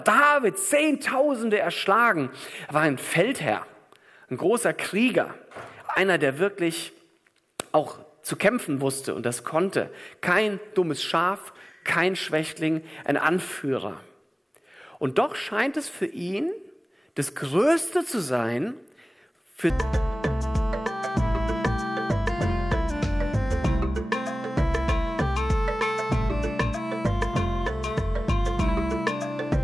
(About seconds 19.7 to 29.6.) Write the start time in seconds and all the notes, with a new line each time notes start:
Already playing: C2 C3 G3 A3 C4 E4
19.79 A3, cross-stick, shaker
19.93 A4 C5, kick, shaker
20.24 C2 A3 A4 C5, cross-stick, shaker
20.41 A3, shaker
20.55 kick, shaker
20.73 B4 D5
20.86 G4, cross-stick, shaker
21.03 C5 E5, shaker
21.14 A1 C3 G3 A3 E4, kick, shaker
21.20 E4
21.35 E4 G4
21.48 F4 A4, shaker
21.65 A1 G4, cross-stick, shaker
21.79 shaker
21.97 A4 C5
22.10 G1 E4 B4 D5, shaker
22.27 F4, cross-stick, shaker
22.38 F1 C3 G3 A3 C5, shaker
22.42 E4 A4
22.50 F4
22.71 C2 E4 A4 C5, kick, cross-stick, shaker
22.89 D4, shaker
23.02 F1, kick, snare, shaker
23.20 B4 D5
23.33 G1 C4, mid tom, shaker
23.51 A4 C5, floor tom, shaker
23.62 C2 C3 G3 A3, kick, high agogo, shaker
23.67 E4
23.82 E4 G4
23.95 F4 A4, shaker
24.12 C4, cross-stick, high agogo, shaker
24.26 low woodblock, shaker
24.44 A4 C5
24.57 C2 E4 B4 D5, kick, shaker
24.74 cross-stick, shaker
24.88 A4 C5, kick, high agogo, shaker
25.19 C2 G4 A4 C5, cross-stick, shaker
25.36 A4, high agogo, shaker
25.50 kick, shaker
25.68 B4 D5
25.81 A4, cross-stick, high agogo, shaker
25.98 C5 E5, shaker
26.09 A1 C3 G3 A3, kick, high agogo, shaker
26.14 E5
26.30 D4 E4 G4
26.43 F4 A4, shaker
26.59 A1, cross-stick, high agogo, shaker
26.73 E4, low woodblock, shaker
26.92 A4 C5
27.05 G1 F4 B4 D5, shaker
27.22 cross-stick, shaker
27.33 F1 C3 G3 A3 C5, high agogo, shaker
27.37 F4 A4
27.66 C2 A3 A4 C5, cross-stick, shaker
27.84 A3, high agogo, shaker
27.97 F1, kick, cross-stick, shaker
28.15 B4 D5
28.28 G1 F4, kick, high agogo, shaker
28.45 A4 C5, shaker
28.57 C2 C3 G3 A3 E4, kick, high agogo, shaker
28.62 D#4
28.68 E4
28.77 E4 G4
28.90 F4 A4, shaker
29.07 D4, cross-stick, high agogo, shaker
29.21 low woodblock, shaker
29.39 A4 C5
29.52 C2 C4 B4 D5, kick, shaker